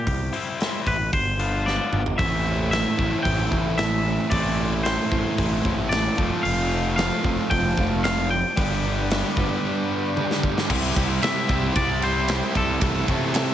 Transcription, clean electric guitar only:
0.00 0.90 G4 medium
0.87 1.13 B4 medium
1.13 1.89 C5 medium
1.66 2.16 D5 medium
2.18 2.70 E5 medium
2.71 3.22 E5 medium
3.23 3.77 G5 loud
3.78 4.33 E5 medium
4.30 4.83 D5 medium
4.83 5.89 C5 medium
5.89 6.40 D5 medium
6.43 6.93 F5 loud
6.96 7.46 F5 medium
7.50 8.00 G5 medium
8.04 8.30 F5 medium
8.30 9.33 G5 medium
11.23 11.76 E5 loud
11.76 12.03 D5 loud
12.04 12.52 C5 medium
12.57 13.53 A4 medium

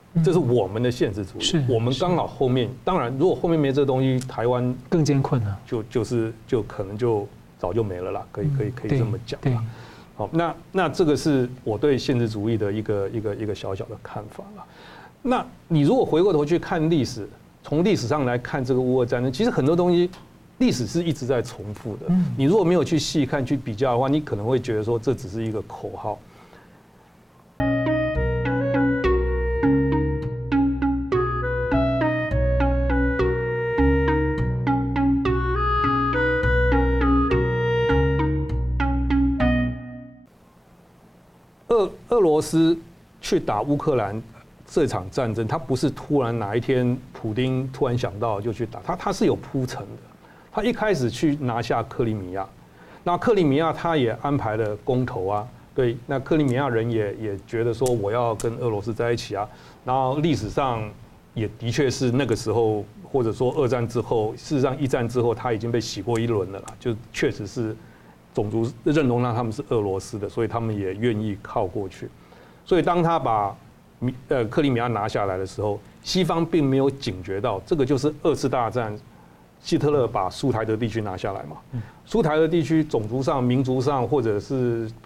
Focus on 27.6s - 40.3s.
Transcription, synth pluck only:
27.60 27.73 C#4 medium
27.86 28.18 D#4 medium
28.45 28.61 C#4 medium
28.74 28.90 C#4 medium
29.04 29.36 F#4 medium
29.63 29.79 C#4 medium
29.92 30.25 D#4 medium
30.52 30.68 C#4 medium
30.82 30.98 C#4 medium
31.12 31.45 F#4 medium
31.72 31.88 C#4 medium
32.01 32.34 D#4 medium
32.60 32.76 C#4 medium
32.90 33.06 C#4 medium
33.19 33.52 F#4 medium
33.78 33.94 C#4 medium
34.08 34.40 D#4 medium
34.67 34.83 C#4 medium
34.96 35.12 C#4 medium
35.25 35.57 F#4 medium
35.84 36.00 C#4 medium
36.13 36.45 D#4 medium
36.72 36.88 C#4 medium
37.01 37.18 C#4 medium
37.31 37.64 F#4 medium
37.89 38.06 C#4 medium
38.19 38.53 D#4 medium
38.80 38.97 C#4 medium
39.10 39.27 C#4 medium
39.40 39.68 B3 medium

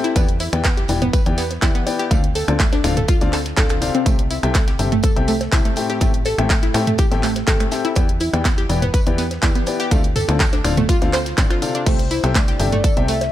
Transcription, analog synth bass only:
0.16 0.49 E2 loud
0.53 0.86 E2 medium
0.89 1.23 E1 loud
1.26 1.59 E2 medium
1.62 1.73 E2 medium
2.11 2.44 D2 loud
2.48 2.81 D2 medium
2.84 3.18 D1 loud
3.21 3.54 D2 medium
3.57 3.91 D1 loud
4.06 4.40 C2 loud
4.43 4.76 C2 medium
4.79 5.13 G1 loud
5.16 5.49 C2 medium
5.52 5.63 C2 medium
6.01 6.35 A1 loud
6.38 6.71 A1 medium
6.74 7.08 A2 loud
7.12 7.44 A1 medium
7.47 7.58 A1 medium
7.96 8.30 E2 loud
8.33 8.66 E2 medium
8.69 9.03 E1 loud
9.07 9.39 E2 medium
9.43 9.53 E2 medium
9.91 10.25 D2 loud
10.29 10.61 D2 medium
10.65 10.98 D1 loud
11.02 11.34 D2 medium
11.38 11.48 A1 loud
11.86 12.20 C2 loud
12.24 12.56 C2 medium
12.60 12.93 G1 loud
12.97 13.30 C2 medium

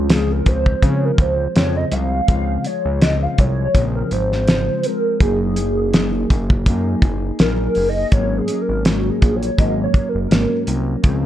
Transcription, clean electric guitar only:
0.08 0.45 C#3 medium
0.08 0.46 F3 medium
0.08 0.46 G#3 medium
0.08 0.44 C4 medium
0.45 0.82 F3 soft
0.45 0.82 G#3 soft
0.45 0.82 C4 medium
0.82 1.19 C#3 medium
0.82 1.19 F3 medium
0.82 1.19 G#3 medium
0.82 1.17 C4 medium
1.18 1.55 F3 soft
1.18 1.56 G#3 soft
1.18 1.55 C4 medium
1.55 1.92 C#3 medium
1.55 1.92 F3 medium
1.55 1.92 G#3 medium
1.55 1.90 C4 medium
1.91 2.28 F3 soft
1.91 2.28 G#3 soft
1.91 2.28 C4 soft
2.28 2.65 C#3 medium
2.28 2.65 F3 medium
2.28 2.66 G#3 medium
2.28 2.66 C4 medium
2.67 3.01 F3 soft
2.67 3.03 G#3 soft
3.01 3.38 C#3 medium
3.01 3.39 F3 medium
3.01 3.38 G#3 medium
3.01 3.40 C4 medium
3.39 3.74 F3 soft
3.39 3.75 G#3 medium
3.74 4.11 C#3 medium
3.74 4.11 F3 medium
3.74 4.11 G#3 medium
3.74 4.10 C4 medium
4.11 4.48 F3 soft
4.11 4.48 G#3 soft
4.11 4.47 C4 medium
4.48 4.84 C#3 medium
4.48 4.85 F3 medium
4.48 4.84 G#3 medium
4.48 4.82 C4 medium
4.84 5.20 F3 soft
4.84 5.21 G#3 soft
4.84 5.20 C4 soft
5.20 5.57 F#3 medium
5.20 5.57 A#3 medium
5.20 5.58 D#4 medium
5.20 5.56 G#4 medium
5.57 5.93 A#3 soft
5.57 5.94 D#4 medium
5.57 5.93 G#4 medium
5.94 6.30 F#3 medium
5.94 6.30 A#3 medium
5.94 6.30 D#4 medium
5.94 6.28 G#4 medium
6.30 6.67 A#3 soft
6.30 6.67 D#4 medium
6.30 6.66 G#4 medium
6.67 7.03 F#3 medium
6.67 7.04 A#3 medium
6.67 7.03 D#4 medium
6.67 7.02 G#4 medium
7.03 7.40 A#3 soft
7.03 7.40 D#4 medium
7.03 7.39 G#4 medium
7.40 7.76 F#3 medium
7.40 7.77 A#3 medium
7.40 7.77 D#4 medium
7.40 7.76 G#4 medium
7.77 8.13 A#3 soft
7.77 8.14 D#4 soft
7.77 8.13 G#4 medium
8.12 8.49 G#2 medium
8.12 8.49 F#3 medium
8.12 8.49 A#3 medium
8.12 8.48 C#4 medium
8.49 8.84 F#3 soft
8.49 8.86 A#3 soft
8.49 8.85 C#4 medium
8.84 9.21 G#2 medium
8.84 9.22 F#3 medium
8.84 9.21 A#3 medium
8.84 9.20 C#4 medium
9.21 9.56 F#3 soft
9.21 9.57 A#3 soft
9.21 9.58 C#4 medium
9.56 9.94 G#2 medium
9.56 9.94 F#3 medium
9.56 9.93 A#3 medium
9.56 9.91 C#4 medium
9.92 10.29 F#3 soft
9.92 10.30 A#3 soft
9.92 10.30 C#4 medium
10.29 10.66 G#2 medium
10.29 10.67 F#3 medium
10.29 10.66 A#3 medium
10.29 10.65 C#4 medium
10.66 11.03 F#3 soft
10.66 11.04 A#3 medium
10.66 11.03 C#4 medium
11.02 11.25 C#3 medium
11.02 11.25 F3 medium
11.02 11.25 G#3 medium
11.02 11.25 C4 medium

